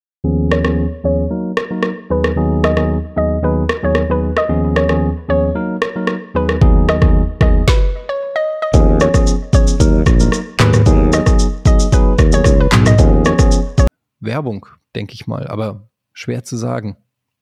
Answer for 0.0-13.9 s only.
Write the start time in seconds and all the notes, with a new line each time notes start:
0.24 D#2 F3 B3 C#4 G#4
0.52 C#5, cross-stick
0.64 D#2 F3 B3 C#4 G#4, cross-stick
1.04 D#2 F3 B3 C#4 G#4 C#5
1.30 F#3 A#3 D#4 A#4
1.57 cross-stick
1.71 F#3 A#3 D#4 A#4
1.83 cross-stick
2.10 D#2 F#3 B3 D#4 G#4 B4
2.24 cross-stick
2.36 D#2 F#3 B3 D#4 G#4
2.64 D#5, cross-stick
2.77 D#2 F#3 B3 D#4 G#4, cross-stick
3.16 D#2 F#3 B3 D#4 G#4 D#5
3.43 D#2 F#3 B3 D#4 G#4 B4
3.69 cross-stick
3.83 D#2 F#3 B3 D#4 G#4 C#5
3.95 cross-stick
4.09 D#2 F#3 B3 D#4 G#4 B4
4.37 D#5, cross-stick
4.49 D#2 F3 B3 C#4 G#4
4.76 C#5, cross-stick
4.89 D#2 F3 B3 C#4 G#4, cross-stick
5.28 D#2 F3 B3 C#4 G#4 C#5
5.55 F#3 A#3 D#4 A#4
5.82 cross-stick
5.95 F#3 A#3 D#4 A#4
6.07 cross-stick
6.35 D#2 F#3 B3 D#4 G#4 B4
6.49 cross-stick
6.61 D#2 F#3 B3 D#4 G#4, kick
6.89 D#5, cross-stick
7.02 D#2 F#3 B3 D#4 G#4, kick, cross-stick
7.41 D#2 F#3 B3 D#4 G#4 D#5, kick, cross-stick
7.68 B4, kick, snare
8.09 C#5
8.36 D#5
8.62 D#5
8.74 D#2 F3 B3 C#4 G#4, kick, shaker
9.00 C#5, cross-stick, shaker
9.14 F3 B3 C#4 G#4, kick, cross-stick, shaker
9.27 shaker
9.53 F3 B3 C#4 G#4 C#5, kick, shaker
9.67 shaker
9.80 D#2 F#3 A#3 D#4 A#4, kick, shaker
10.06 A#1, kick, cross-stick, shaker
10.20 F#3 A#3 D#4 A#4, shaker
10.32 cross-stick, shaker
10.59 D#2 F#3 B3 D#4 G#4 B4, clap, mid tom, shaker
10.73 cross-stick, mid tom, shaker
10.86 D#2 F#3 B3 D#4 G#4, kick, shaker
11.13 D#5, cross-stick, shaker
11.26 F#3 B3 D#4 G#4, kick, cross-stick, shaker
11.39 shaker
11.65 F#3 B3 D#4 G#4 D#5, kick, shaker
11.80 shaker
11.92 F#3 B3 D#4 G#4 B4, kick, shaker
12.18 D#2, kick, cross-stick, shaker
12.32 F#3 B3 D#4 G#4 C#5, shaker
12.44 C#2, kick, cross-stick, shaker
12.61 B4
12.72 B1 F#3 B3 D#4 G#4, clap, mid tom, shaker
12.86 D#5, cross-stick, mid tom, shaker
12.98 D#2 F3 B3 C#4 G#4, kick, shaker
13.25 C#5, cross-stick, shaker
13.39 F3 B3 C#4 G#4, kick, cross-stick, shaker
13.52 shaker
13.78 F3 B3 C#4 G#4 C#5, kick, shaker